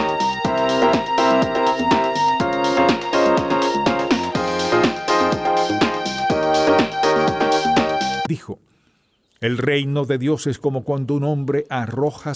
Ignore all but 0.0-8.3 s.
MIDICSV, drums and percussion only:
0, 0, Header, 1, 2, 480
1, 0, Start_track
1, 0, Tempo, 487805
1, 439, Time_signature, 4, 2, 24, 8
1, 8139, End_track
2, 0, Start_track
2, 0, Title_t, "Drums"
2, 86, Note_on_c, 9, 42, 39
2, 184, Note_off_c, 9, 42, 0
2, 199, Note_on_c, 9, 38, 53
2, 199, Note_on_c, 9, 42, 70
2, 199, Note_on_c, 9, 46, 82
2, 297, Note_off_c, 9, 38, 0
2, 297, Note_off_c, 9, 42, 0
2, 297, Note_off_c, 9, 46, 0
2, 325, Note_on_c, 9, 42, 37
2, 424, Note_off_c, 9, 42, 0
2, 439, Note_on_c, 9, 36, 109
2, 439, Note_on_c, 9, 42, 93
2, 537, Note_off_c, 9, 36, 0
2, 537, Note_off_c, 9, 42, 0
2, 566, Note_on_c, 9, 38, 53
2, 566, Note_on_c, 9, 42, 41
2, 664, Note_off_c, 9, 38, 0
2, 664, Note_off_c, 9, 42, 0
2, 679, Note_on_c, 9, 42, 65
2, 679, Note_on_c, 9, 46, 96
2, 777, Note_off_c, 9, 42, 0
2, 777, Note_off_c, 9, 46, 0
2, 805, Note_on_c, 9, 42, 41
2, 806, Note_off_c, 9, 42, 0
2, 806, Note_on_c, 9, 42, 38
2, 904, Note_off_c, 9, 42, 0
2, 918, Note_on_c, 9, 42, 95
2, 919, Note_off_c, 9, 42, 0
2, 919, Note_on_c, 9, 36, 107
2, 919, Note_on_c, 9, 38, 106
2, 919, Note_on_c, 9, 42, 79
2, 921, Note_off_c, 9, 38, 0
2, 921, Note_on_c, 9, 38, 115
2, 1017, Note_off_c, 9, 36, 0
2, 1017, Note_off_c, 9, 42, 0
2, 1020, Note_off_c, 9, 38, 0
2, 1045, Note_on_c, 9, 42, 39
2, 1144, Note_off_c, 9, 42, 0
2, 1159, Note_on_c, 9, 38, 39
2, 1159, Note_on_c, 9, 42, 65
2, 1159, Note_on_c, 9, 46, 88
2, 1257, Note_off_c, 9, 38, 0
2, 1257, Note_off_c, 9, 42, 0
2, 1257, Note_off_c, 9, 46, 0
2, 1285, Note_on_c, 9, 38, 44
2, 1286, Note_on_c, 9, 42, 39
2, 1383, Note_off_c, 9, 38, 0
2, 1384, Note_off_c, 9, 42, 0
2, 1399, Note_on_c, 9, 36, 113
2, 1399, Note_on_c, 9, 42, 88
2, 1400, Note_off_c, 9, 42, 0
2, 1400, Note_on_c, 9, 42, 89
2, 1497, Note_off_c, 9, 36, 0
2, 1498, Note_off_c, 9, 42, 0
2, 1526, Note_on_c, 9, 42, 39
2, 1625, Note_off_c, 9, 42, 0
2, 1639, Note_on_c, 9, 38, 50
2, 1639, Note_on_c, 9, 42, 67
2, 1640, Note_on_c, 9, 46, 92
2, 1737, Note_off_c, 9, 38, 0
2, 1737, Note_off_c, 9, 42, 0
2, 1738, Note_off_c, 9, 46, 0
2, 1766, Note_on_c, 9, 42, 38
2, 1864, Note_off_c, 9, 42, 0
2, 1879, Note_on_c, 9, 36, 109
2, 1879, Note_on_c, 9, 38, 118
2, 1879, Note_on_c, 9, 42, 87
2, 1880, Note_off_c, 9, 42, 0
2, 1880, Note_on_c, 9, 42, 94
2, 1882, Note_off_c, 9, 38, 0
2, 1882, Note_on_c, 9, 38, 111
2, 1977, Note_off_c, 9, 36, 0
2, 1978, Note_off_c, 9, 42, 0
2, 1981, Note_off_c, 9, 38, 0
2, 2005, Note_on_c, 9, 38, 50
2, 2006, Note_on_c, 9, 42, 40
2, 2104, Note_off_c, 9, 38, 0
2, 2104, Note_off_c, 9, 42, 0
2, 2119, Note_on_c, 9, 42, 65
2, 2119, Note_on_c, 9, 46, 86
2, 2217, Note_off_c, 9, 42, 0
2, 2218, Note_off_c, 9, 46, 0
2, 2246, Note_on_c, 9, 38, 45
2, 2246, Note_on_c, 9, 42, 38
2, 2344, Note_off_c, 9, 38, 0
2, 2344, Note_off_c, 9, 42, 0
2, 2359, Note_on_c, 9, 36, 112
2, 2359, Note_on_c, 9, 42, 93
2, 2457, Note_off_c, 9, 36, 0
2, 2457, Note_off_c, 9, 42, 0
2, 2485, Note_on_c, 9, 42, 43
2, 2583, Note_off_c, 9, 42, 0
2, 2599, Note_on_c, 9, 46, 102
2, 2697, Note_off_c, 9, 46, 0
2, 2725, Note_on_c, 9, 42, 38
2, 2824, Note_off_c, 9, 42, 0
2, 2839, Note_on_c, 9, 36, 111
2, 2839, Note_on_c, 9, 42, 58
2, 2842, Note_on_c, 9, 38, 116
2, 2937, Note_off_c, 9, 36, 0
2, 2937, Note_off_c, 9, 42, 0
2, 2940, Note_off_c, 9, 38, 0
2, 2965, Note_on_c, 9, 38, 103
2, 2965, Note_on_c, 9, 42, 40
2, 3064, Note_off_c, 9, 38, 0
2, 3064, Note_off_c, 9, 42, 0
2, 3079, Note_on_c, 9, 38, 42
2, 3079, Note_on_c, 9, 46, 86
2, 3177, Note_off_c, 9, 38, 0
2, 3177, Note_off_c, 9, 46, 0
2, 3206, Note_on_c, 9, 42, 39
2, 3304, Note_off_c, 9, 42, 0
2, 3319, Note_on_c, 9, 36, 114
2, 3319, Note_on_c, 9, 38, 101
2, 3319, Note_on_c, 9, 42, 77
2, 3417, Note_off_c, 9, 36, 0
2, 3418, Note_off_c, 9, 38, 0
2, 3418, Note_off_c, 9, 42, 0
2, 3446, Note_on_c, 9, 38, 43
2, 3446, Note_on_c, 9, 42, 38
2, 3449, Note_off_c, 9, 38, 0
2, 3449, Note_on_c, 9, 38, 35
2, 3544, Note_off_c, 9, 42, 0
2, 3547, Note_off_c, 9, 38, 0
2, 3559, Note_on_c, 9, 38, 98
2, 3559, Note_on_c, 9, 42, 76
2, 3559, Note_on_c, 9, 46, 99
2, 3658, Note_off_c, 9, 38, 0
2, 3658, Note_off_c, 9, 42, 0
2, 3658, Note_off_c, 9, 46, 0
2, 3686, Note_on_c, 9, 42, 38
2, 3784, Note_off_c, 9, 42, 0
2, 3799, Note_on_c, 9, 36, 110
2, 3799, Note_on_c, 9, 38, 105
2, 3799, Note_on_c, 9, 42, 80
2, 3802, Note_off_c, 9, 38, 0
2, 3802, Note_on_c, 9, 38, 117
2, 3897, Note_off_c, 9, 36, 0
2, 3898, Note_off_c, 9, 42, 0
2, 3900, Note_off_c, 9, 38, 0
2, 3926, Note_on_c, 9, 38, 100
2, 3926, Note_on_c, 9, 42, 40
2, 4024, Note_off_c, 9, 38, 0
2, 4024, Note_off_c, 9, 42, 0
2, 4039, Note_on_c, 9, 38, 102
2, 4039, Note_on_c, 9, 42, 79
2, 4039, Note_on_c, 9, 46, 85
2, 4138, Note_off_c, 9, 38, 0
2, 4138, Note_off_c, 9, 42, 0
2, 4138, Note_off_c, 9, 46, 0
2, 4166, Note_on_c, 9, 38, 102
2, 4166, Note_on_c, 9, 42, 78
2, 4264, Note_off_c, 9, 38, 0
2, 4264, Note_off_c, 9, 42, 0
2, 4279, Note_on_c, 9, 36, 112
2, 4279, Note_on_c, 9, 42, 91
2, 4279, Note_on_c, 9, 49, 72
2, 4280, Note_on_c, 9, 54, 48
2, 4378, Note_off_c, 9, 36, 0
2, 4378, Note_off_c, 9, 42, 0
2, 4378, Note_off_c, 9, 49, 0
2, 4378, Note_off_c, 9, 54, 0
2, 4406, Note_on_c, 9, 38, 51
2, 4406, Note_on_c, 9, 42, 43
2, 4411, Note_on_c, 9, 54, 24
2, 4504, Note_off_c, 9, 38, 0
2, 4504, Note_off_c, 9, 42, 0
2, 4509, Note_off_c, 9, 54, 0
2, 4519, Note_on_c, 9, 42, 67
2, 4519, Note_on_c, 9, 46, 100
2, 4521, Note_on_c, 9, 54, 88
2, 4618, Note_off_c, 9, 42, 0
2, 4618, Note_off_c, 9, 46, 0
2, 4619, Note_off_c, 9, 54, 0
2, 4646, Note_on_c, 9, 42, 40
2, 4649, Note_on_c, 9, 54, 38
2, 4744, Note_off_c, 9, 42, 0
2, 4747, Note_off_c, 9, 54, 0
2, 4759, Note_on_c, 9, 36, 113
2, 4759, Note_on_c, 9, 38, 110
2, 4759, Note_on_c, 9, 42, 94
2, 4762, Note_off_c, 9, 38, 0
2, 4762, Note_on_c, 9, 38, 120
2, 4763, Note_on_c, 9, 54, 51
2, 4857, Note_off_c, 9, 42, 0
2, 4858, Note_off_c, 9, 36, 0
2, 4860, Note_off_c, 9, 38, 0
2, 4861, Note_off_c, 9, 54, 0
2, 4882, Note_on_c, 9, 54, 26
2, 4886, Note_on_c, 9, 42, 41
2, 4980, Note_off_c, 9, 54, 0
2, 4985, Note_off_c, 9, 42, 0
2, 4998, Note_on_c, 9, 54, 92
2, 4999, Note_on_c, 9, 38, 39
2, 4999, Note_on_c, 9, 42, 69
2, 5000, Note_on_c, 9, 46, 96
2, 5096, Note_off_c, 9, 54, 0
2, 5098, Note_off_c, 9, 38, 0
2, 5098, Note_off_c, 9, 42, 0
2, 5098, Note_off_c, 9, 46, 0
2, 5125, Note_on_c, 9, 38, 43
2, 5126, Note_on_c, 9, 42, 40
2, 5127, Note_on_c, 9, 54, 38
2, 5224, Note_off_c, 9, 38, 0
2, 5224, Note_off_c, 9, 42, 0
2, 5226, Note_off_c, 9, 54, 0
2, 5236, Note_on_c, 9, 54, 46
2, 5239, Note_on_c, 9, 36, 122
2, 5239, Note_on_c, 9, 42, 95
2, 5334, Note_off_c, 9, 54, 0
2, 5338, Note_off_c, 9, 36, 0
2, 5338, Note_off_c, 9, 42, 0
2, 5366, Note_on_c, 9, 42, 39
2, 5371, Note_on_c, 9, 54, 25
2, 5464, Note_off_c, 9, 42, 0
2, 5469, Note_off_c, 9, 54, 0
2, 5479, Note_on_c, 9, 38, 49
2, 5479, Note_on_c, 9, 42, 65
2, 5479, Note_on_c, 9, 46, 97
2, 5482, Note_on_c, 9, 54, 98
2, 5577, Note_off_c, 9, 38, 0
2, 5577, Note_off_c, 9, 42, 0
2, 5578, Note_off_c, 9, 46, 0
2, 5580, Note_off_c, 9, 54, 0
2, 5598, Note_on_c, 9, 54, 35
2, 5606, Note_on_c, 9, 42, 40
2, 5696, Note_off_c, 9, 54, 0
2, 5704, Note_off_c, 9, 42, 0
2, 5719, Note_on_c, 9, 36, 110
2, 5719, Note_on_c, 9, 38, 117
2, 5719, Note_on_c, 9, 42, 92
2, 5720, Note_off_c, 9, 42, 0
2, 5720, Note_on_c, 9, 42, 95
2, 5720, Note_on_c, 9, 54, 51
2, 5723, Note_off_c, 9, 38, 0
2, 5723, Note_on_c, 9, 38, 122
2, 5818, Note_off_c, 9, 36, 0
2, 5818, Note_off_c, 9, 42, 0
2, 5818, Note_off_c, 9, 54, 0
2, 5821, Note_off_c, 9, 38, 0
2, 5842, Note_on_c, 9, 54, 28
2, 5846, Note_on_c, 9, 38, 46
2, 5846, Note_on_c, 9, 42, 42
2, 5940, Note_off_c, 9, 54, 0
2, 5944, Note_off_c, 9, 38, 0
2, 5945, Note_off_c, 9, 42, 0
2, 5959, Note_on_c, 9, 42, 67
2, 5960, Note_on_c, 9, 46, 88
2, 5961, Note_on_c, 9, 54, 79
2, 6057, Note_off_c, 9, 42, 0
2, 6058, Note_off_c, 9, 46, 0
2, 6060, Note_off_c, 9, 54, 0
2, 6085, Note_on_c, 9, 38, 47
2, 6086, Note_on_c, 9, 42, 40
2, 6086, Note_on_c, 9, 54, 37
2, 6184, Note_off_c, 9, 38, 0
2, 6184, Note_off_c, 9, 54, 0
2, 6185, Note_off_c, 9, 42, 0
2, 6197, Note_on_c, 9, 54, 50
2, 6199, Note_on_c, 9, 36, 118
2, 6199, Note_on_c, 9, 42, 84
2, 6200, Note_off_c, 9, 42, 0
2, 6200, Note_on_c, 9, 42, 89
2, 6296, Note_off_c, 9, 54, 0
2, 6298, Note_off_c, 9, 36, 0
2, 6298, Note_off_c, 9, 42, 0
2, 6326, Note_on_c, 9, 42, 40
2, 6329, Note_on_c, 9, 54, 26
2, 6425, Note_off_c, 9, 42, 0
2, 6427, Note_off_c, 9, 54, 0
2, 6439, Note_on_c, 9, 42, 70
2, 6440, Note_on_c, 9, 46, 105
2, 6447, Note_on_c, 9, 54, 101
2, 6537, Note_off_c, 9, 42, 0
2, 6538, Note_off_c, 9, 46, 0
2, 6545, Note_off_c, 9, 54, 0
2, 6563, Note_on_c, 9, 54, 37
2, 6566, Note_on_c, 9, 42, 37
2, 6661, Note_off_c, 9, 54, 0
2, 6665, Note_off_c, 9, 42, 0
2, 6673, Note_on_c, 9, 54, 48
2, 6679, Note_on_c, 9, 36, 117
2, 6679, Note_on_c, 9, 38, 108
2, 6679, Note_on_c, 9, 42, 91
2, 6682, Note_off_c, 9, 38, 0
2, 6682, Note_on_c, 9, 38, 120
2, 6772, Note_off_c, 9, 54, 0
2, 6778, Note_off_c, 9, 36, 0
2, 6778, Note_off_c, 9, 42, 0
2, 6781, Note_off_c, 9, 38, 0
2, 6806, Note_on_c, 9, 42, 39
2, 6806, Note_on_c, 9, 54, 29
2, 6904, Note_off_c, 9, 42, 0
2, 6905, Note_off_c, 9, 54, 0
2, 6918, Note_on_c, 9, 54, 87
2, 6919, Note_on_c, 9, 42, 66
2, 6919, Note_on_c, 9, 46, 96
2, 7017, Note_off_c, 9, 42, 0
2, 7017, Note_off_c, 9, 54, 0
2, 7018, Note_off_c, 9, 46, 0
2, 7042, Note_on_c, 9, 54, 40
2, 7045, Note_on_c, 9, 38, 52
2, 7046, Note_on_c, 9, 42, 39
2, 7140, Note_off_c, 9, 54, 0
2, 7144, Note_off_c, 9, 38, 0
2, 7145, Note_off_c, 9, 42, 0
2, 7155, Note_on_c, 9, 54, 46
2, 7159, Note_on_c, 9, 36, 122
2, 7159, Note_on_c, 9, 42, 95
2, 7253, Note_off_c, 9, 54, 0
2, 7258, Note_off_c, 9, 36, 0
2, 7258, Note_off_c, 9, 42, 0
2, 7279, Note_on_c, 9, 54, 27
2, 7285, Note_on_c, 9, 38, 41
2, 7286, Note_on_c, 9, 42, 38
2, 7289, Note_off_c, 9, 38, 0
2, 7289, Note_on_c, 9, 38, 37
2, 7377, Note_off_c, 9, 54, 0
2, 7385, Note_off_c, 9, 42, 0
2, 7388, Note_off_c, 9, 38, 0
2, 7396, Note_on_c, 9, 54, 94
2, 7398, Note_on_c, 9, 42, 67
2, 7399, Note_on_c, 9, 46, 104
2, 7494, Note_off_c, 9, 54, 0
2, 7497, Note_off_c, 9, 42, 0
2, 7498, Note_off_c, 9, 46, 0
2, 7526, Note_on_c, 9, 42, 38
2, 7526, Note_on_c, 9, 54, 37
2, 7624, Note_off_c, 9, 42, 0
2, 7624, Note_off_c, 9, 54, 0
2, 7638, Note_on_c, 9, 38, 116
2, 7638, Note_on_c, 9, 42, 90
2, 7639, Note_off_c, 9, 42, 0
2, 7639, Note_on_c, 9, 36, 119
2, 7639, Note_on_c, 9, 42, 93
2, 7642, Note_off_c, 9, 38, 0
2, 7642, Note_on_c, 9, 38, 117
2, 7644, Note_on_c, 9, 54, 49
2, 7737, Note_off_c, 9, 36, 0
2, 7738, Note_off_c, 9, 42, 0
2, 7741, Note_off_c, 9, 38, 0
2, 7742, Note_off_c, 9, 54, 0
2, 7764, Note_on_c, 9, 54, 28
2, 7765, Note_on_c, 9, 42, 43
2, 7766, Note_off_c, 9, 42, 0
2, 7766, Note_on_c, 9, 42, 39
2, 7863, Note_off_c, 9, 54, 0
2, 7864, Note_off_c, 9, 42, 0
2, 7878, Note_on_c, 9, 38, 50
2, 7878, Note_on_c, 9, 42, 65
2, 7878, Note_on_c, 9, 54, 86
2, 7879, Note_on_c, 9, 46, 92
2, 7977, Note_off_c, 9, 38, 0
2, 7977, Note_off_c, 9, 42, 0
2, 7977, Note_off_c, 9, 54, 0
2, 7978, Note_off_c, 9, 46, 0
2, 8003, Note_on_c, 9, 54, 42
2, 8006, Note_on_c, 9, 42, 38
2, 8101, Note_off_c, 9, 54, 0
2, 8104, Note_off_c, 9, 42, 0
2, 8139, End_track
0, 0, End_of_file